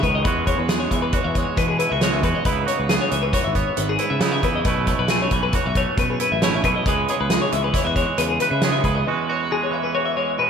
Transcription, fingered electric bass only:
0.03 C#2
0.25 E2
0.58 E2
0.92 E2
1.25 E2
1.58 E3
1.91 C#2
2.24 E2
2.46 C#2
2.79 C#2
3.12 C#2
3.46 G#1
3.78 G#1
4.11 C#3
4.43 E2
4.65 B1
4.99 B1
5.31 B1
5.65 B1
5.98 B2
6.32 A1
6.64 B1
6.86 C#2
7.20 C#2
7.53 C#2
7.85 E2
8.18 E2
8.51 C#3
8.84 C#2

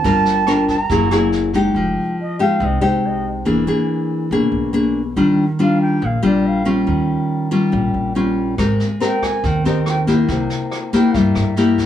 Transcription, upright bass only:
0.04 G1
0.90 F#1
1.74 F1
2.60 C2
2.82 C2
3.46 E1
4.31 B1
4.52 B1
5.16 D#2
6.02 A#1
6.24 A#1
6.87 D#2
7.73 A#1
7.94 A#1
8.59 G#1
9.44 D#2
9.65 D#2
10.29 C2
11.14 G2
11.36 G2

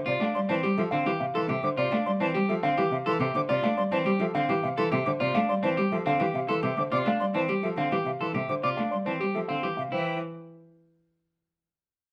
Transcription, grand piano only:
Already playing: C5
0.08 D5
0.22 F5
0.36 D5
0.50 C5
0.63 G4
0.77 A4
0.91 F5
1.06 G4
1.20 F5
1.35 A4
1.50 E5
1.64 C5
1.78 D5
1.93 F5
2.07 D5
2.20 C5
2.34 G4
2.49 A4
2.63 F5
2.78 G4
2.92 F5
3.07 A4
3.22 E5
3.35 C5
3.49 D5
3.64 F5
3.78 D5
3.93 C5
4.06 G4
4.21 A4
4.35 F5
4.50 G4
4.64 F5
4.78 A4
4.92 E5
5.07 C5
5.21 D5
5.35 F5
5.49 D5
5.64 C5
5.78 G4
5.92 A4
6.07 F5
6.22 G4
6.36 F5
6.50 A4
6.64 E5
6.79 C5
6.93 D5
7.08 F5
7.21 D5
7.36 C5
7.49 G4
7.64 A4
7.78 F5
7.92 G4
8.06 F5
8.21 A4
8.36 E5
8.49 C5
8.63 D5
8.77 F5
8.91 D5
9.05 C5
9.20 G4
9.35 A4
9.48 F5
9.62 G4
9.77 F5
9.92 C5

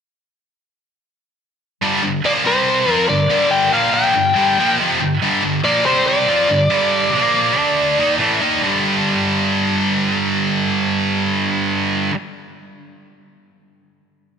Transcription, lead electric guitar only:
2.26 D5
2.47 C5
2.92 A#4
3.09 D5
3.51 G5
3.73 F5
3.94 G5
5.65 D5
5.86 C5
6.07 D5

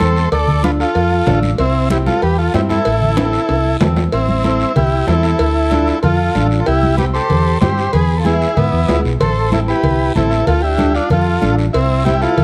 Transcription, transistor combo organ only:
Already playing: A4 C5
0.32 A4 D5
0.64 F4 B4
0.80 F4 A4
1.59 C4 E4
1.91 E4 G4
2.07 F4 A4
2.23 G4 B4
2.38 F4 A4
2.54 E4 G4
2.70 E4 A4
4.13 C4 E4
4.76 E4 G4
5.07 E4 A4
6.03 F4 A4
6.60 A4
6.66 E4 G4
6.97 G4 B4
7.14 A4 C5
7.61 G4 C5
7.93 G#4 B4
8.18 A4
8.25 E4 G#4
8.55 B3 E4
9.20 A4 C5
9.52 E4 A4
9.68 G4 B4
10.16 E4 A4
10.46 F4 A4
10.62 E4 G4
10.94 D4 F4
11.11 F4 A4
11.73 C4 E4
12.05 E4 G4
12.21 F4 A4

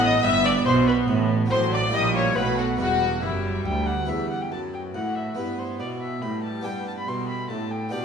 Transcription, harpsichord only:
Already playing: A2 F#4 A4
0.20 B3 E4 G4
0.25 G2
0.66 B2
1.08 A2
1.46 C4 F#4
1.50 A2
1.88 A#3 E4 G4
1.93 A#2
2.33 A3 D#4 F#4
2.38 B2
2.77 E2 B3 E4
3.23 F#2
3.66 D2
4.05 E2 B3 E4
4.52 F#2
4.95 A2
5.35 G2 B3 E4
5.80 B2
6.23 A2
6.61 B3 D4 G4
6.66 G2
7.08 B2
7.50 A2
7.89 B3 D4 G4
7.93 B2

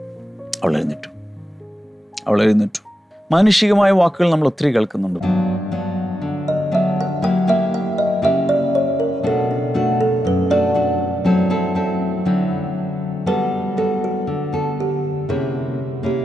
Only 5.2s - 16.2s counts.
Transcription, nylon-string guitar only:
5.22 G2 F#3 B3 D4
5.72 F#3 B3 D4
6.22 D3
6.71 F#3 B3 D4
7.22 F#3 A#3 E4 G4
7.47 A#3 E4 G4
8.22 C#3 A#3 E4 G4
9.23 B2 A3 D4 F#4
9.74 A3 D4 F#4
10.25 F#2
10.50 A3 D4 F#4
10.74 A3 D4 F#4
11.25 F#3 C4 E4 A4
11.50 C4 E4 A4
11.75 C4 E4 A4
12.25 D3 F#3 C4 E4
13.26 G3 B3 F#4 A4
13.77 B3 F#4 A4
14.27 D3
14.53 B3 A4
15.29 C3 A#3 C#4 E4
16.03 A#3 C#4 E4

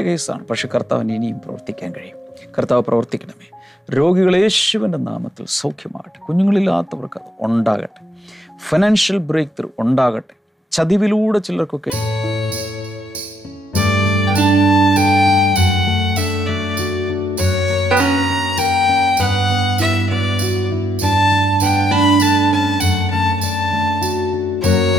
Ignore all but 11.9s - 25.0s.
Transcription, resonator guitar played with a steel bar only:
13.76 G3
14.30 B3
14.38 D4
14.97 B3
15.57 A3
16.18 A3
16.49 F#3
17.39 F#3
17.91 B3
18.00 C#4
18.58 A#3
19.20 B3
19.81 G3
20.11 F#3
21.03 D4
21.62 B3
21.91 D4
22.21 D4
22.53 C#4
22.83 A3
23.12 C#4
23.44 D4
24.64 F#3

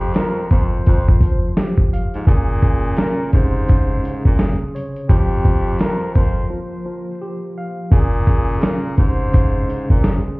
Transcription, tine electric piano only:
Already playing: F3
0.15 F3
0.51 A#3
0.86 F3
1.21 F3
1.57 G4
1.93 F5
2.26 C#3
2.64 C#3
2.97 C#3
3.34 C3
3.68 C#3
4.04 C#3
4.38 G#4
4.75 C#5
5.09 F3
5.45 F3
5.79 F3
6.16 A#3
6.50 F3
6.86 F3
7.22 G4
7.58 F5
7.91 C#3
8.28 C#3
8.62 C#3
8.99 C3
9.32 C#3
9.68 C#3
10.02 G#4

